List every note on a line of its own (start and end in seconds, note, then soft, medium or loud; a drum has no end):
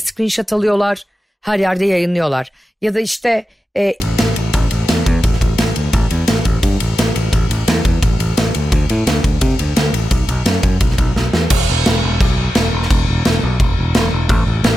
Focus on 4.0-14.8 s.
4.01 4.15 A1 medium
4.01 ride medium
4.18 4.32 A1 medium
4.18 snare loud
4.18 ride loud
4.36 4.49 A1 medium
4.36 ride medium
4.53 4.67 A1 loud
4.53 kick loud
4.53 ride medium
4.71 4.84 A1 medium
4.71 ride medium
4.88 5.02 E2 medium
4.88 snare loud
4.88 ride medium
5.06 5.19 E2 medium
5.06 kick medium
5.06 ride medium
5.24 5.36 A1 medium
5.24 kick loud
5.24 ride medium
5.33 snare soft
5.41 5.53 A1 medium
5.41 kick medium
5.41 ride medium
5.58 5.71 A1 medium
5.58 snare loud
5.58 ride medium
5.76 5.89 D2 medium
5.76 ride medium
5.93 6.06 A1 loud
5.93 kick loud
5.93 ride medium
6.10 6.23 E2 medium
6.10 ride medium
6.28 6.41 A1 medium
6.28 snare loud
6.28 ride medium
6.45 6.58 A1 medium
6.45 kick medium
6.45 ride medium
6.63 6.75 G2 medium
6.63 kick loud
6.63 ride loud
6.80 6.93 A1 medium
6.80 ride medium
6.99 7.11 A1 medium
6.99 snare loud
6.99 ride loud
7.16 7.28 A1 medium
7.16 ride medium
7.33 7.45 A1 loud
7.33 kick loud
7.33 ride medium
7.50 7.62 A1 medium
7.50 ride medium
7.68 7.80 E2 loud
7.68 snare loud
7.68 ride medium
7.85 7.97 E2 medium
7.85 kick medium
7.85 ride medium
8.03 8.15 A1 medium
8.03 kick loud
8.03 ride medium
8.19 8.32 A1 medium
8.19 ride medium
8.37 8.50 A1 medium
8.37 snare loud
8.37 ride medium
8.55 8.72 D2 medium
8.55 ride medium
8.72 8.84 D2 loud
8.72 kick loud
8.72 ride medium
8.89 9.02 A2 loud
8.89 ride medium
9.07 9.19 D2 medium
9.07 snare loud
9.07 ride medium
9.24 9.37 D2 medium
9.24 kick medium
9.24 ride medium
9.41 9.54 C3 medium
9.41 kick loud
9.41 ride loud
9.59 9.72 D2 medium
9.59 ride medium
9.76 9.89 D2 medium
9.76 snare loud
9.76 ride loud
9.93 10.06 A1 medium
9.93 ride medium
10.11 10.24 B1 medium
10.11 kick loud
10.11 ride loud
10.29 10.41 B1 medium
10.29 ride medium
10.46 10.58 F#2 medium
10.46 snare loud
10.46 ride loud
10.63 10.76 F#2 medium
10.63 kick medium
10.63 ride medium
10.81 10.93 B1 medium
10.81 kick loud
10.81 ride medium
10.90 snare soft
10.98 11.11 B1 medium
10.98 kick medium
10.98 ride medium
11.16 11.28 B1 medium
11.16 snare medium
11.33 11.46 E2 medium
11.33 snare medium
11.50 11.65 E1 loud
11.50 kick loud
11.50 crash loud
11.50 crash medium
11.70 11.83 E1 medium
11.86 12.01 E1 medium
11.86 snare loud
11.86 crash medium
12.04 12.17 E1 loud
12.21 12.48 B1 loud
12.21 kick loud
12.21 crash medium
12.55 12.69 E1 medium
12.55 snare loud
12.55 crash medium
12.73 12.87 E1 medium
12.82 snare soft
12.91 13.04 E1 loud
12.91 kick loud
12.91 crash medium
13.08 13.22 E1 medium
13.25 13.39 E1 medium
13.25 snare loud
13.25 crash medium
13.43 13.57 B1 loud
13.60 13.74 E1 medium
13.60 kick loud
13.60 crash medium
13.79 13.92 E1 medium
13.95 14.09 E1 medium
13.95 snare loud
13.95 crash medium
14.13 14.29 E1 medium
14.29 14.43 A1 loud
14.29 kick loud
14.29 crash medium
14.47 14.60 A1 loud
14.64 14.76 A1 medium
14.64 snare loud
14.64 crash medium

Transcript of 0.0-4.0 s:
screenshot alıyorlar. Her yerde yayınlıyorlar. Ya da işte e,